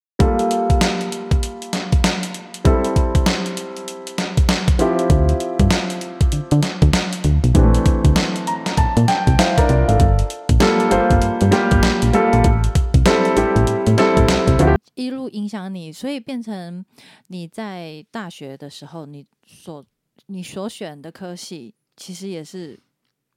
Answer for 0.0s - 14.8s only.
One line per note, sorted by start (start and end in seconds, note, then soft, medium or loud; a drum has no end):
0.19 2.61 G3 medium
0.19 2.61 A#3 medium
0.19 2.61 F4 medium
0.19 2.62 A4 medium
0.19 kick loud
0.19 closed hi-hat medium
0.39 closed hi-hat medium
0.51 closed hi-hat medium
0.70 kick medium
0.70 closed hi-hat medium
0.81 snare loud
0.81 closed hi-hat medium
1.01 closed hi-hat soft
1.12 closed hi-hat medium
1.31 kick medium
1.31 closed hi-hat soft
1.43 closed hi-hat medium
1.62 closed hi-hat soft
1.73 snare medium
1.73 closed hi-hat medium
1.92 kick medium
1.92 closed hi-hat soft
2.04 snare loud
2.04 closed hi-hat medium
2.23 closed hi-hat medium
2.34 closed hi-hat medium
2.54 closed hi-hat medium
2.65 4.75 G3 medium
2.65 4.75 C4 medium
2.65 4.76 E4 medium
2.65 4.76 A4 medium
2.65 kick loud
2.65 closed hi-hat medium
2.85 closed hi-hat medium
2.96 kick medium
2.96 closed hi-hat medium
3.15 kick medium
3.15 closed hi-hat soft
3.26 snare loud
3.26 closed hi-hat medium
3.46 closed hi-hat medium
3.57 closed hi-hat medium
3.77 closed hi-hat soft
3.88 closed hi-hat medium
4.07 closed hi-hat medium
4.18 snare medium
4.18 closed hi-hat medium
4.37 kick medium
4.37 closed hi-hat medium
4.49 snare loud
4.49 closed hi-hat medium
4.68 kick medium
4.68 closed hi-hat medium
4.79 7.20 F3 medium
4.79 7.21 C4 medium
4.79 7.21 E4 medium
4.79 7.21 G4 medium
4.79 closed hi-hat medium
4.99 closed hi-hat medium
5.10 5.33 D2 loud
5.10 kick loud
5.10 closed hi-hat medium
5.29 closed hi-hat medium
5.40 closed hi-hat medium
5.59 5.68 G2 medium
5.59 kick medium
5.59 closed hi-hat soft
5.71 snare loud
5.71 closed hi-hat medium
5.90 closed hi-hat medium
6.01 closed hi-hat medium
6.21 kick medium
6.21 closed hi-hat soft
6.32 6.40 D3 soft
6.32 closed hi-hat medium
6.51 6.61 D3 medium
6.51 closed hi-hat medium
6.63 snare medium
6.63 closed hi-hat medium
6.82 6.91 D2 medium
6.82 kick medium
6.82 closed hi-hat medium
6.93 snare loud
6.93 closed hi-hat medium
7.13 closed hi-hat medium
7.24 7.39 D2 medium
7.24 closed hi-hat medium
7.44 7.52 B1 medium
7.44 closed hi-hat medium
7.54 7.78 A#1 loud
7.54 9.96 E3 medium
7.54 9.96 C4 medium
7.54 9.35 D4 medium
7.54 7.64 G4 medium
7.54 kick loud
7.54 closed hi-hat medium
7.63 9.39 A3 medium
7.75 closed hi-hat medium
7.86 kick medium
7.86 closed hi-hat medium
8.05 8.13 D2 medium
8.05 kick medium
8.05 closed hi-hat soft
8.16 snare loud
8.16 closed hi-hat medium
8.36 closed hi-hat soft
8.47 8.76 A#5 medium
8.47 closed hi-hat medium
8.66 snare medium
8.66 closed hi-hat soft
8.77 8.85 A#2 soft
8.77 9.06 A5 medium
8.77 kick medium
8.77 closed hi-hat medium
8.97 9.05 A#2 medium
8.97 closed hi-hat medium
9.08 9.37 G5 medium
9.08 snare medium
9.08 closed hi-hat medium
9.27 9.36 C2 loud
9.27 kick medium
9.27 closed hi-hat medium
9.39 9.57 E4 medium
9.39 9.57 C5 medium
9.39 9.57 F5 medium
9.39 snare loud
9.39 closed hi-hat medium
9.58 9.69 D4 medium
9.58 9.69 A#4 medium
9.58 9.68 D5 medium
9.58 kick medium
9.58 closed hi-hat medium
9.69 9.84 C2 medium
9.69 9.88 F4 medium
9.69 9.88 D5 medium
9.69 closed hi-hat medium
9.88 9.97 G#1 medium
9.88 10.18 A4 medium
9.88 10.17 F5 medium
9.88 closed hi-hat medium
10.00 10.23 G1 loud
10.00 kick loud
10.00 closed hi-hat medium
10.19 closed hi-hat medium
10.30 closed hi-hat medium
10.49 10.58 A#1 medium
10.49 kick medium
10.49 closed hi-hat medium
10.60 10.83 G3 medium
10.60 10.83 A#3 medium
10.60 10.83 F4 medium
10.60 10.83 A4 loud
10.60 snare loud
10.60 closed hi-hat medium
10.80 closed hi-hat soft
10.91 10.99 G1 soft
10.91 11.31 G3 medium
10.91 11.32 A#3 medium
10.91 11.32 F4 medium
10.91 11.32 C5 medium
10.91 closed hi-hat medium
11.11 11.19 G1 medium
11.11 kick medium
11.11 closed hi-hat soft
11.22 11.30 G2 soft
11.22 closed hi-hat medium
11.41 11.50 G2 medium
11.41 closed hi-hat medium
11.51 11.93 G3 medium
11.51 11.93 A#3 medium
11.51 11.93 F4 medium
11.51 11.93 G4 loud
11.51 snare medium
11.51 closed hi-hat medium
11.71 11.81 G1 medium
11.71 kick medium
11.71 closed hi-hat soft
11.83 11.91 A#1 soft
11.83 snare loud
11.83 closed hi-hat medium
12.02 12.11 A#1 medium
12.02 closed hi-hat medium
12.13 12.44 G3 medium
12.13 12.44 A#3 medium
12.13 12.45 F4 medium
12.13 12.45 A4 medium
12.13 closed hi-hat medium
12.33 12.42 A#1 medium
12.33 closed hi-hat medium
12.44 12.68 A1 loud
12.44 kick loud
12.44 closed hi-hat medium
12.64 closed hi-hat medium
12.75 kick medium
12.75 closed hi-hat medium
12.94 13.03 C2 medium
12.94 kick loud
12.94 closed hi-hat medium
13.06 13.28 G3 medium
13.06 13.28 C4 medium
13.06 13.28 E4 medium
13.06 13.29 A4 loud
13.06 snare loud
13.06 closed hi-hat medium
13.25 closed hi-hat soft
13.36 13.44 A1 soft
13.36 13.77 G3 medium
13.36 13.77 C4 medium
13.36 13.77 E4 medium
13.36 13.77 G4 medium
13.36 closed hi-hat medium
13.56 13.64 A1 medium
13.56 closed hi-hat medium
13.67 13.75 A2 soft
13.67 closed hi-hat medium
13.87 13.95 A2 medium
13.87 closed hi-hat medium
13.98 14.38 G3 medium
13.98 14.38 C4 medium
13.98 14.38 E4 medium
13.98 14.39 A4 loud
13.98 snare medium
13.98 closed hi-hat medium
14.17 14.26 A1 medium
14.17 kick medium
14.17 closed hi-hat medium
14.29 snare loud
14.29 closed hi-hat medium
14.48 14.56 C2 medium
14.48 kick medium
14.48 closed hi-hat medium
14.59 14.76 D2 medium
14.59 14.76 F3 medium
14.59 14.76 C4 medium
14.59 14.76 E4 medium
14.59 14.68 F#4 medium
14.59 closed hi-hat medium
14.67 14.76 G4 loud